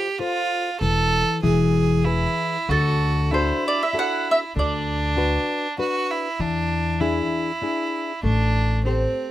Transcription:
Already playing: G4
0.19 F4 A4 C5
0.81 E1 E3 A4
1.43 E1 E3 G#4
2.04 E4 G#4 B4
2.69 D2 D3 F#4 A4
3.31 D4 E4 F#4 A4 C5
3.68 D5
3.83 E5
3.93 D4 F#4 A4
3.99 F#5
4.31 E5
4.56 D2 D3 D4 D5
5.17 D4 F#4 B4
5.78 D4 F#4 B4
6.11 E4
6.40 E2 E3 D4
7.00 D4 E4 G#4
7.62 D4 E4 G#4
8.23 A1 A3 D4
8.85 C4 G4 A4 C5

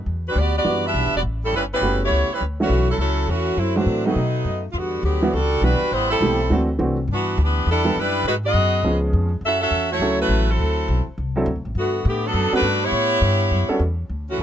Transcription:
0.06 E2
0.28 G3 D4 F#4 B4
0.35 D2 B3 F#4 G4 D5
0.57 B3 F#4 G4 D5
0.65 F#2 E3 G3 B3 D4 F#4
0.87 D4 G4 B4 E5
0.94 B1
1.04 G1
1.14 E1 B3 F#4 G4 D5
1.23 A1
1.44 G3 C#4 E4 A4
1.53 G1 G3 C#4 E4 B4
1.74 G3 C#4 E4 B4
1.81 F#1 A3 B3 C#4 F#4 G4
2.04 B3 E4 G4 C#5
2.10 C#2
2.29 muted upright bass stroke
2.33 G3 C#4 E4 B4
2.41 D2
2.60 E3 A3 C#4 D4 F#4
2.69 B1
2.90 F#3 C#4 E4 A4
2.98 C#2 F#3 C#4 E4 A4
3.27 E2 E3 A3 C#4 F#4
3.57 F#2 F#3 A3 C4 E4
3.76 E3 F#3 A3 C4 D4 F#4
3.86 A2
4.05 D#3 F#3 A3 B3 D#4 F#4
4.16 B2
4.45 F#2
4.72 E2 F4
4.77 D3 G3 B3 F#4
5.03 D2 D3 F#3 B3 G4
5.22 E3 G3 B3 D4 F#4
5.33 C#2 G3 D4 F#4 A4
5.61 B1 E3 G3 B3 D4 F#4 B4
5.81 muted upright bass stroke
5.91 A1 G3 B3 E4 C5
6.10 G3 C4 E4 A4
6.21 B1 E3 A3 B3 C4 G4
6.50 D2 E3 A3 C4 D4 F#4
6.79 C2 E3 A3 C4 D4 F#4
7.08 G2
7.13 E3 B3 D4 F#4
7.37 D2
7.43 E3 B3 D4 G4
7.66 E2 G3
7.70 D4 E4 A4
7.85 E3 G3 B3 D4 G4
7.96 F#2 G3 D4 E4 B4
8.24 G#2 G#3 D#4 F#4 B4
8.45 B3 F#4 G#4 D#5
8.54 F#2
8.83 C#2 F3 G#3 B3 C#4 G#4
9.13 F2
9.41 F#2
9.46 C#4 F#4 A4 E5
9.61 C#4 F#4 A4 E5
9.71 E2
9.91 A3 E4 F#4 C#5
10.00 C#2 F#3 A3 C#4 E4 A4
10.21 A3 E4 F#4 B4
10.29 A1
10.50 F#3 C4 E4 A4
10.59 D2
10.88 B1
11.07 muted upright bass stroke
11.18 C2
11.36 F#3 C4 D4 E4 A4
11.46 D2
11.56 C2
11.65 A1
11.75 G2 D3 A3 B3 F#4
12.05 A2 D3 A3 B3 G4
12.26 F#3 B3 D4 A4
12.34 F#2
12.53 G3 A3 B3 C#4 D4 F#4 A4 B4, muted upright bass stroke
12.62 G2
12.84 B3 E4 G4 C#5
12.92 A2
13.22 G2
13.51 F#2
13.68 G3 B3 C#4 F#4 A4, muted upright bass stroke
13.79 E2
14.10 D2
14.30 E3 A3 C#4 F#4
14.38 C#2

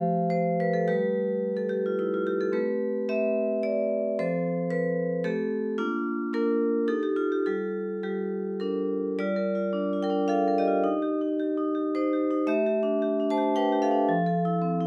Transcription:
Already playing: F3 A3 G4 C5 F5
0.30 C5
0.60 B4
0.74 A4
0.88 G3 A3 G4 B4
1.57 A4
1.69 G4
1.86 F4
1.99 E4
2.14 F4
2.27 G4
2.41 A4
2.52 A3 C4 G4 B4
3.09 A3 C4 G4 E5
3.63 D5
4.19 F3 C4 A4 C5
4.71 B4
5.24 A3 C4 G4 A4
5.78 A#3 D4 F4
6.33 A#3 D4 F4 A#4
6.88 D#4 G4 A4
7.03 G4
7.16 F4
7.32 G4
7.46 G3 F4 A4
8.03 G3 F4 G4 A4
8.60 D4 A#4
9.19 G3 F4 D5
9.36 A#4
9.55 F4
9.73 D4
9.93 F4
10.03 A#4 G5
10.10 D4
10.28 F4 A4 F5
10.48 A#4
10.58 G4 D#5
10.68 F4
10.84 D#4
11.02 G4
11.21 D#4
11.40 G4
11.58 D#4
11.75 G4
11.95 D#4 C5
12.13 G4
12.31 D#4
12.47 A3 G4 E5
12.66 G4
12.83 D4
13.02 G4
13.20 D4
13.30 C5 A5
13.38 G4
13.55 D4 B4 G5
13.72 G4
13.82 A4 F5
13.91 D4
14.09 F3
14.26 A4
14.45 E4
14.62 C4
14.81 E4

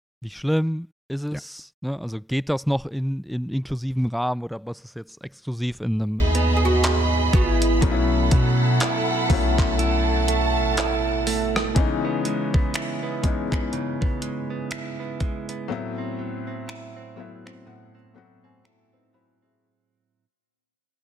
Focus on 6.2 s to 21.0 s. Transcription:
Already playing: D#2 G#2 E3 F#3 G#3 B3 D#4 F#4 G#4 D#5 B5
6.35 B3, closed hi-hat
6.57 G#4
6.65 F#4
6.84 clap, closed hi-hat
7.33 G#1 B3 E4, kick, closed hi-hat
7.62 closed hi-hat
7.81 B1 B2 F#3 A3 B3 C#4 D#4 A4 F#5, kick, closed hi-hat
7.91 E4
8.31 B2 F#3, kick, closed hi-hat
8.80 E4, clap, closed hi-hat
9.29 B1 F#3 A3 B3 C#4 E4, kick, open hi-hat
9.58 kick, clap
9.79 E4 A5, closed hi-hat
10.28 A3, closed hi-hat
10.57 A1
10.77 E4, clap, closed hi-hat
11.27 A3, open hi-hat
11.56 cross-stick
11.75 C#3 E3 G#3 B3 C#4 D#4, kick, closed hi-hat
12.05 B3
12.25 G#3, closed hi-hat
12.54 B3, kick
12.74 E4, finger snap, closed hi-hat
13.03 B3
13.22 E3 G#3 B3 C#4 D#4, kick, closed hi-hat
13.51 E3 G#3 B3 C#4 D#4, finger snap, kick
13.73 C#3, closed hi-hat
14.01 B3, kick
14.22 G#3, closed hi-hat
14.50 B3
14.71 E4, finger snap, closed hi-hat
15.00 B3
15.20 G#3, kick, closed hi-hat
15.49 B3, closed hi-hat
15.68 A2 F#3 A3 B3 C4 E4
15.98 C4
16.19 F#3
16.47 C4
16.68 E4, finger snap
16.96 C4
17.16 F#3 A3 B3 C4 E4 E5
17.46 C4, finger snap
17.66 A2 F#5
17.95 C4
18.14 F#3 A3 B3 C4 F#4 F#5
18.44 C4 G#5
18.65 C4 E4 A4 A5, finger snap
18.93 C4 D#4 B4
19.14 F#3 E4 C5 B5
19.42 C4 G#4 E5

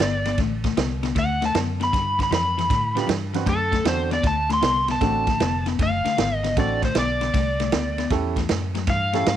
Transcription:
Already playing: D5
0.00 G1 D3 B3, snare, ride
0.25 D3 B3, snare, ride
0.38 A1 D3 A3, kick, snare, ride
0.64 D3 A3, kick, snare, ride
0.77 C2 D3 B3, snare, ride
1.03 D3 B3, snare, ride
1.15 D2 D3 A3 F#5, kick, snare, ride
1.42 D3 A3 A5, snare, ride
1.54 F#2 D3 B3, snare, ride
1.80 D3 B3 B5, snare, ride
1.93 G2 D3, kick, snare, ride
2.18 G2 D3, kick, snare, ride
2.23 B5
2.31 F2 G2 E3 B5, snare, ride
2.57 G2 E3, snare, ride
2.70 G2 A2 D3, kick, snare, ride
2.95 G2 D3 B3 D4 F4 G4, snare, ride
3.07 G2 E3, snare, ride
3.34 G2 E3 C4 D4 F#4 B4, snare, ride
3.46 F#2 D3 A3 A4, kick, snare, ride
3.72 D3 A3, kick, snare, ride
3.85 E2 D3 B3 C4 D4 F#4 A4 C5, snare, ride
4.11 D3 B3 D5, snare, ride
4.23 D2 D3 A3 A5, kick, snare, ride
4.49 D3 A3 C6, snare, ride
4.61 C2 D3 B3, snare, ride
4.88 D3 B3 A5, snare, ride
5.01 A1 D3 A3 C4 D4 F#4 A4, kick, snare, ride
5.27 D3 A3, kick, snare, ride
5.40 F1 D3 B3, snare, ride
5.66 D3 B3, snare, ride
5.79 F#1 D3 A3 F5, kick, snare, ride
6.05 D3 A3, snare, ride
6.17 G#1 D3 B3, snare, ride
6.36 D#5
6.43 D3 B3, snare, ride
6.57 A1 D3 A3 C4 D4 F#4 A4 D5, kick, snare, ride
6.82 D3 A3 C5, kick, snare, ride
6.95 B1 D3 B3 D5, snare, ride
7.21 D3 B3, snare, ride
7.34 C2 D3 A3, kick, snare, ride
7.60 D3 A3, snare, ride
7.72 D2 D3 B3, snare, ride
7.98 D3 B3, snare, ride
8.10 E2 A2 E3 C#4 E4 G4 A4, kick, snare, ride
8.36 A2 E3, kick, snare, ride
8.49 F#2 A2 F#3, snare, ride
8.75 A2 F#3, snare, ride
8.87 G2 A2 E3 F5, kick, snare, ride
9.13 A2 E3 C#4 E4 G4 A4, snare, ride
9.26 G#2 A2 F#3, snare, ride

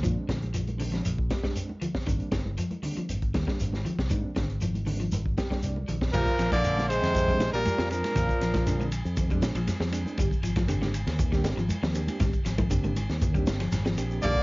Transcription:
0.02 A#2 F3 G#3 C4 D4, kick, closed hi-hat, low conga, shekere
0.29 A#1 D3, kick, snare, closed hi-hat, high conga, shekere
0.42 closed hi-hat, high conga
0.54 F3, closed hi-hat, shekere
0.68 closed hi-hat, high conga
0.78 D3 G#3 C4 D4, open hi-hat, low conga, shekere
0.92 F3, snare, closed hi-hat
1.05 A#1, closed hi-hat, shekere
1.18 kick
1.30 G3, kick, snare, closed hi-hat, high conga, shekere
1.43 G3 G#3 C4 D4, kick, snare, closed hi-hat
1.56 closed hi-hat, shekere
1.69 high conga
1.81 F3, closed hi-hat, low conga, shekere
1.95 kick, snare
2.06 G#1 D#3 G3 A#3 C4 D4, kick, closed hi-hat, shekere
2.20 closed hi-hat
2.32 G1 D3, kick, snare, closed hi-hat, high conga, shekere
2.45 high conga
2.58 F3, closed hi-hat, shekere
2.71 closed hi-hat, high conga
2.83 D3 G3 A#3 C4 D4, open hi-hat, low conga, shekere
2.97 F3, muted fingered electric bass stroke, closed hi-hat
3.09 G#1, closed hi-hat, shekere
3.22 kick, closed hi-hat
3.34 D#2 G3, kick, snare, closed hi-hat, high conga, low conga, shekere
3.46 G3 A#3 C4 D4, kick, snare
3.60 G#1, closed hi-hat, shekere
3.73 snare, high conga
3.85 F3, closed hi-hat, low conga, shekere
3.98 C2, kick, snare
4.09 G#2 D#3 G3 A#3 C4 D4, kick, closed hi-hat, shekere
4.36 G#1 D3, kick, snare, closed hi-hat, high conga, shekere
4.50 closed hi-hat
4.61 F3, closed hi-hat, high conga, shekere
4.74 closed hi-hat, high conga
4.85 D3 G3 A#3 C4 D4, open hi-hat, low conga, shekere
5.00 F3, closed hi-hat
5.11 G#1, closed hi-hat, high conga, shekere
5.26 kick
5.38 G3 G5, kick, snare, closed hi-hat, high conga, shekere
5.50 G3 A#3 C4 D4, kick, snare, closed hi-hat
5.62 C2 D5, closed hi-hat, shekere
5.76 high conga
5.88 A#1 F3, closed hi-hat, low conga, shekere
6.01 kick, snare
6.12 A#1 A#2 F3 G3 A#4, kick, crash, high conga, low conga, shekere
6.27 kick, shekere
6.39 A#1 F3, snare, ride bell, shekere
6.51 D3 F3 A#3 D5, kick, ride bell, high conga, shekere
6.63 D3 G#3 C4 D4, ride bell, high conga, shekere
6.77 D3, snare, high conga, shekere
6.89 C3 G#3 C5, ride bell, shekere
7.02 F2, snare, ride bell, low conga, shekere
7.15 kick, ride bell, high conga, low conga, shekere
7.27 G3 G#3 C4 D4, kick, shekere
7.40 A#1, snare, ride bell, high conga, shekere
7.53 A#1 A#2 F3 G3 A#4, shekere
7.65 ride bell, high conga, shekere
7.78 F2 F3, snare, shekere
7.90 A#2 F3 G#3 C4 D4 A#4, ride bell, shekere
8.04 snare, ride bell, high conga, shekere
8.15 A#1, muted clean electric guitar stroke, kick, snare, ride bell, high conga, low conga, shekere
8.29 kick, shekere
8.41 A#1 F3, snare, ride bell, shekere
8.54 F3, kick, snare, ride bell, high conga, shekere
8.65 D3 G#3 C4 D4, ride bell, shekere
8.79 D3, high conga, shekere
8.92 ride bell, shekere
9.05 F2, shekere
9.17 kick, ride bell, high conga, low conga, shekere
9.29 G3 G#3 C4 D4, kick, shekere
9.42 A#1, snare, ride bell, high conga, shekere
9.55 A#1 F3, ride bell, shekere
9.68 snare, ride bell, high conga, shekere
9.80 F2 F3, snare, shekere
9.91 G#3 C4 D4, ride bell, shekere
10.06 high conga, shekere
10.18 G#1 G3, kick, ride bell, high conga, low conga, shekere
10.31 kick, shekere
10.43 G#1 F3, ride bell, shekere
10.56 F3, kick, snare, ride bell, high conga, shekere
10.67 D3 A#3 C4 D4 G4, ride bell, high conga, shekere
10.82 D3, snare, high conga, shekere
10.94 ride bell, shekere
11.07 D#2, snare, ride bell, low conga, shekere
11.19 kick, ride bell, high conga, low conga, shekere
11.31 G3 A#3 C4 D4 G4, kick, snare, shekere
11.44 G#1, snare, ride bell, high conga, shekere
11.57 G#1 F3, shekere
11.69 ride bell, high conga, shekere
11.83 D#2 F3, snare, shekere
11.94 A#3 C4 D4 G4, ride bell, shekere
12.07 ride bell, high conga, shekere
12.20 G#1 G3, kick, snare, ride bell, high conga, low conga, shekere
12.33 kick, shekere
12.45 G#1 F3, snare, ride bell, shekere
12.58 F3, kick, ride bell, high conga, shekere
12.69 D3 A#3 C4 D4 G4, kick, ride bell, high conga, shekere
12.84 D3, high conga, shekere
12.96 ride bell, high conga, shekere
13.10 D#2, snare, shekere
13.22 kick, ride bell, high conga, low conga, shekere
13.33 G3 A#3 C4 D4 G4, kick, shekere
13.47 G1, snare, ride bell, high conga, shekere
13.60 F3, snare, ride bell, shekere
13.72 G#1, snare, ride bell, high conga, shekere
13.85 F3, snare, shekere
13.96 A#1 A#3 C4 D4 G4, ride bell, shekere
14.11 shekere
14.21 A#1 D3 G3 A#3 D5, kick, snare, ride bell, high conga, low conga, shekere
14.36 kick, shekere

